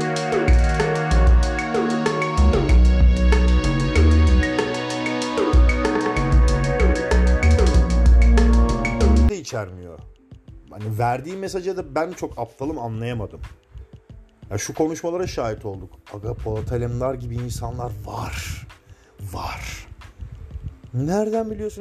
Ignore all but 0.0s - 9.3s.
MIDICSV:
0, 0, Header, 1, 4, 480
1, 0, Start_track
1, 0, Tempo, 631579
1, 125, Time_signature, 4, 2, 24, 8
1, 7060, End_track
2, 0, Start_track
2, 0, Title_t, "Analog synth pad"
2, 0, Program_c, 0, 89
2, 0, Note_on_c, 0, 51, 79
2, 0, Note_on_c, 0, 58, 89
2, 0, Note_on_c, 0, 66, 93
2, 0, Note_on_c, 0, 73, 85
2, 2044, Note_off_c, 0, 51, 0
2, 2044, Note_off_c, 0, 58, 0
2, 2045, Note_on_c, 0, 47, 83
2, 2300, Note_on_c, 0, 63, 87
2, 2399, Note_on_c, 0, 59, 78
2, 3249, Note_off_c, 0, 66, 0
2, 5885, Note_off_c, 0, 47, 0
2, 5885, Note_on_c, 0, 46, 95
2, 5886, Note_off_c, 0, 59, 0
2, 5969, Note_on_c, 0, 58, 83
2, 6766, Note_off_c, 0, 63, 0
2, 6991, Note_on_c, 0, 68, 76
2, 7060, Note_off_c, 0, 46, 0
2, 7060, Note_off_c, 0, 58, 0
2, 7060, Note_off_c, 0, 68, 0
2, 7060, Note_off_c, 0, 73, 0
2, 7060, End_track
3, 0, Start_track
3, 0, Title_t, "Analog synth bass"
3, 0, Program_c, 1, 38
3, 844, Note_on_c, 1, 34, 103
3, 1023, Note_off_c, 1, 34, 0
3, 1805, Note_on_c, 1, 37, 92
3, 1894, Note_off_c, 1, 37, 0
3, 1925, Note_on_c, 1, 30, 94
3, 2015, Note_off_c, 1, 30, 0
3, 2044, Note_on_c, 1, 35, 99
3, 2716, Note_off_c, 1, 35, 0
3, 2765, Note_on_c, 1, 30, 101
3, 2944, Note_off_c, 1, 30, 0
3, 3004, Note_on_c, 1, 39, 90
3, 3245, Note_on_c, 1, 35, 86
3, 3256, Note_off_c, 1, 39, 0
3, 3334, Note_off_c, 1, 35, 0
3, 4684, Note_on_c, 1, 30, 102
3, 4864, Note_off_c, 1, 30, 0
3, 4925, Note_on_c, 1, 30, 83
3, 5104, Note_off_c, 1, 30, 0
3, 5164, Note_on_c, 1, 35, 106
3, 5254, Note_off_c, 1, 35, 0
3, 5404, Note_on_c, 1, 35, 97
3, 5584, Note_off_c, 1, 35, 0
3, 5644, Note_on_c, 1, 39, 83
3, 5734, Note_off_c, 1, 39, 0
3, 5764, Note_on_c, 1, 35, 82
3, 5854, Note_off_c, 1, 35, 0
3, 5884, Note_on_c, 1, 34, 99
3, 6556, Note_off_c, 1, 34, 0
3, 6605, Note_on_c, 1, 29, 103
3, 6784, Note_off_c, 1, 29, 0
3, 6844, Note_on_c, 1, 37, 91
3, 7060, Note_off_c, 1, 37, 0
3, 7060, End_track
4, 0, Start_track
4, 0, Title_t, "Drums"
4, 5, Note_on_c, 9, 42, 40
4, 81, Note_off_c, 9, 42, 0
4, 124, Note_on_c, 9, 42, 87
4, 200, Note_off_c, 9, 42, 0
4, 245, Note_on_c, 9, 42, 38
4, 245, Note_on_c, 9, 48, 97
4, 321, Note_off_c, 9, 42, 0
4, 321, Note_off_c, 9, 48, 0
4, 364, Note_on_c, 9, 36, 105
4, 365, Note_on_c, 9, 42, 57
4, 365, Note_on_c, 9, 75, 77
4, 405, Note_off_c, 9, 42, 0
4, 405, Note_on_c, 9, 42, 49
4, 440, Note_off_c, 9, 36, 0
4, 441, Note_off_c, 9, 75, 0
4, 445, Note_off_c, 9, 42, 0
4, 445, Note_on_c, 9, 42, 39
4, 485, Note_off_c, 9, 42, 0
4, 485, Note_on_c, 9, 42, 37
4, 525, Note_off_c, 9, 42, 0
4, 525, Note_on_c, 9, 42, 26
4, 565, Note_off_c, 9, 42, 0
4, 565, Note_on_c, 9, 42, 22
4, 606, Note_off_c, 9, 42, 0
4, 606, Note_on_c, 9, 37, 120
4, 606, Note_on_c, 9, 42, 92
4, 682, Note_off_c, 9, 37, 0
4, 682, Note_off_c, 9, 42, 0
4, 725, Note_on_c, 9, 42, 38
4, 801, Note_off_c, 9, 42, 0
4, 845, Note_on_c, 9, 42, 64
4, 921, Note_off_c, 9, 42, 0
4, 964, Note_on_c, 9, 36, 81
4, 965, Note_on_c, 9, 42, 38
4, 1040, Note_off_c, 9, 36, 0
4, 1041, Note_off_c, 9, 42, 0
4, 1085, Note_on_c, 9, 42, 88
4, 1161, Note_off_c, 9, 42, 0
4, 1206, Note_on_c, 9, 42, 38
4, 1206, Note_on_c, 9, 75, 54
4, 1282, Note_off_c, 9, 42, 0
4, 1282, Note_off_c, 9, 75, 0
4, 1326, Note_on_c, 9, 42, 36
4, 1326, Note_on_c, 9, 48, 88
4, 1402, Note_off_c, 9, 42, 0
4, 1402, Note_off_c, 9, 48, 0
4, 1445, Note_on_c, 9, 42, 38
4, 1521, Note_off_c, 9, 42, 0
4, 1565, Note_on_c, 9, 37, 116
4, 1565, Note_on_c, 9, 42, 90
4, 1641, Note_off_c, 9, 37, 0
4, 1641, Note_off_c, 9, 42, 0
4, 1685, Note_on_c, 9, 42, 39
4, 1685, Note_on_c, 9, 75, 79
4, 1761, Note_off_c, 9, 42, 0
4, 1761, Note_off_c, 9, 75, 0
4, 1805, Note_on_c, 9, 42, 60
4, 1881, Note_off_c, 9, 42, 0
4, 1925, Note_on_c, 9, 42, 38
4, 1925, Note_on_c, 9, 48, 99
4, 2001, Note_off_c, 9, 42, 0
4, 2001, Note_off_c, 9, 48, 0
4, 2044, Note_on_c, 9, 36, 80
4, 2046, Note_on_c, 9, 42, 87
4, 2046, Note_on_c, 9, 75, 55
4, 2120, Note_off_c, 9, 36, 0
4, 2122, Note_off_c, 9, 42, 0
4, 2122, Note_off_c, 9, 75, 0
4, 2165, Note_on_c, 9, 42, 39
4, 2241, Note_off_c, 9, 42, 0
4, 2284, Note_on_c, 9, 36, 100
4, 2360, Note_off_c, 9, 36, 0
4, 2406, Note_on_c, 9, 42, 38
4, 2482, Note_off_c, 9, 42, 0
4, 2526, Note_on_c, 9, 37, 113
4, 2526, Note_on_c, 9, 42, 94
4, 2526, Note_on_c, 9, 75, 56
4, 2602, Note_off_c, 9, 37, 0
4, 2602, Note_off_c, 9, 42, 0
4, 2602, Note_off_c, 9, 75, 0
4, 2646, Note_on_c, 9, 42, 38
4, 2722, Note_off_c, 9, 42, 0
4, 2766, Note_on_c, 9, 42, 66
4, 2842, Note_off_c, 9, 42, 0
4, 2886, Note_on_c, 9, 42, 40
4, 2962, Note_off_c, 9, 42, 0
4, 3006, Note_on_c, 9, 42, 90
4, 3006, Note_on_c, 9, 48, 100
4, 3006, Note_on_c, 9, 75, 83
4, 3082, Note_off_c, 9, 42, 0
4, 3082, Note_off_c, 9, 48, 0
4, 3082, Note_off_c, 9, 75, 0
4, 3125, Note_on_c, 9, 42, 38
4, 3201, Note_off_c, 9, 42, 0
4, 3246, Note_on_c, 9, 42, 35
4, 3322, Note_off_c, 9, 42, 0
4, 3366, Note_on_c, 9, 42, 39
4, 3366, Note_on_c, 9, 75, 54
4, 3442, Note_off_c, 9, 42, 0
4, 3442, Note_off_c, 9, 75, 0
4, 3485, Note_on_c, 9, 37, 114
4, 3485, Note_on_c, 9, 42, 92
4, 3561, Note_off_c, 9, 37, 0
4, 3561, Note_off_c, 9, 42, 0
4, 3605, Note_on_c, 9, 42, 39
4, 3681, Note_off_c, 9, 42, 0
4, 3726, Note_on_c, 9, 42, 63
4, 3802, Note_off_c, 9, 42, 0
4, 3845, Note_on_c, 9, 42, 39
4, 3845, Note_on_c, 9, 75, 54
4, 3921, Note_off_c, 9, 42, 0
4, 3921, Note_off_c, 9, 75, 0
4, 3965, Note_on_c, 9, 42, 93
4, 4041, Note_off_c, 9, 42, 0
4, 4085, Note_on_c, 9, 42, 42
4, 4085, Note_on_c, 9, 48, 99
4, 4161, Note_off_c, 9, 42, 0
4, 4161, Note_off_c, 9, 48, 0
4, 4205, Note_on_c, 9, 36, 102
4, 4205, Note_on_c, 9, 42, 64
4, 4281, Note_off_c, 9, 36, 0
4, 4281, Note_off_c, 9, 42, 0
4, 4325, Note_on_c, 9, 42, 39
4, 4325, Note_on_c, 9, 75, 81
4, 4401, Note_off_c, 9, 42, 0
4, 4401, Note_off_c, 9, 75, 0
4, 4445, Note_on_c, 9, 37, 111
4, 4445, Note_on_c, 9, 42, 95
4, 4521, Note_off_c, 9, 37, 0
4, 4521, Note_off_c, 9, 42, 0
4, 4525, Note_on_c, 9, 37, 93
4, 4565, Note_on_c, 9, 42, 41
4, 4601, Note_off_c, 9, 37, 0
4, 4605, Note_on_c, 9, 37, 71
4, 4641, Note_off_c, 9, 42, 0
4, 4681, Note_off_c, 9, 37, 0
4, 4685, Note_on_c, 9, 42, 68
4, 4685, Note_on_c, 9, 75, 57
4, 4761, Note_off_c, 9, 42, 0
4, 4761, Note_off_c, 9, 75, 0
4, 4804, Note_on_c, 9, 36, 83
4, 4805, Note_on_c, 9, 42, 40
4, 4880, Note_off_c, 9, 36, 0
4, 4881, Note_off_c, 9, 42, 0
4, 4925, Note_on_c, 9, 42, 97
4, 5001, Note_off_c, 9, 42, 0
4, 5046, Note_on_c, 9, 42, 41
4, 5122, Note_off_c, 9, 42, 0
4, 5165, Note_on_c, 9, 42, 38
4, 5165, Note_on_c, 9, 48, 85
4, 5165, Note_on_c, 9, 75, 57
4, 5241, Note_off_c, 9, 42, 0
4, 5241, Note_off_c, 9, 48, 0
4, 5241, Note_off_c, 9, 75, 0
4, 5286, Note_on_c, 9, 42, 41
4, 5362, Note_off_c, 9, 42, 0
4, 5405, Note_on_c, 9, 37, 117
4, 5405, Note_on_c, 9, 42, 98
4, 5481, Note_off_c, 9, 37, 0
4, 5481, Note_off_c, 9, 42, 0
4, 5525, Note_on_c, 9, 42, 40
4, 5601, Note_off_c, 9, 42, 0
4, 5645, Note_on_c, 9, 42, 54
4, 5645, Note_on_c, 9, 75, 81
4, 5705, Note_off_c, 9, 42, 0
4, 5705, Note_on_c, 9, 42, 65
4, 5721, Note_off_c, 9, 75, 0
4, 5765, Note_off_c, 9, 42, 0
4, 5765, Note_on_c, 9, 42, 76
4, 5765, Note_on_c, 9, 48, 97
4, 5825, Note_off_c, 9, 42, 0
4, 5825, Note_on_c, 9, 42, 85
4, 5841, Note_off_c, 9, 48, 0
4, 5884, Note_on_c, 9, 36, 85
4, 5885, Note_off_c, 9, 42, 0
4, 5885, Note_on_c, 9, 42, 96
4, 5960, Note_off_c, 9, 36, 0
4, 5961, Note_off_c, 9, 42, 0
4, 6005, Note_on_c, 9, 42, 42
4, 6081, Note_off_c, 9, 42, 0
4, 6124, Note_on_c, 9, 36, 109
4, 6125, Note_on_c, 9, 42, 68
4, 6200, Note_off_c, 9, 36, 0
4, 6201, Note_off_c, 9, 42, 0
4, 6245, Note_on_c, 9, 42, 39
4, 6245, Note_on_c, 9, 75, 54
4, 6321, Note_off_c, 9, 42, 0
4, 6321, Note_off_c, 9, 75, 0
4, 6365, Note_on_c, 9, 37, 124
4, 6365, Note_on_c, 9, 42, 99
4, 6441, Note_off_c, 9, 37, 0
4, 6441, Note_off_c, 9, 42, 0
4, 6485, Note_on_c, 9, 42, 41
4, 6561, Note_off_c, 9, 42, 0
4, 6605, Note_on_c, 9, 42, 68
4, 6681, Note_off_c, 9, 42, 0
4, 6725, Note_on_c, 9, 42, 43
4, 6725, Note_on_c, 9, 75, 85
4, 6801, Note_off_c, 9, 42, 0
4, 6801, Note_off_c, 9, 75, 0
4, 6845, Note_on_c, 9, 42, 97
4, 6845, Note_on_c, 9, 48, 95
4, 6921, Note_off_c, 9, 42, 0
4, 6921, Note_off_c, 9, 48, 0
4, 6965, Note_on_c, 9, 42, 42
4, 7041, Note_off_c, 9, 42, 0
4, 7060, End_track
0, 0, End_of_file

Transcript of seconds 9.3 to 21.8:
da içermiyor. Hani verdiği mesaja da ben çok aptalım anlayamadım. Ya şu konuşmalara şahit olduk. Aga Polat Alemdar gibi insanlar var. Var. Nereden biliyorsun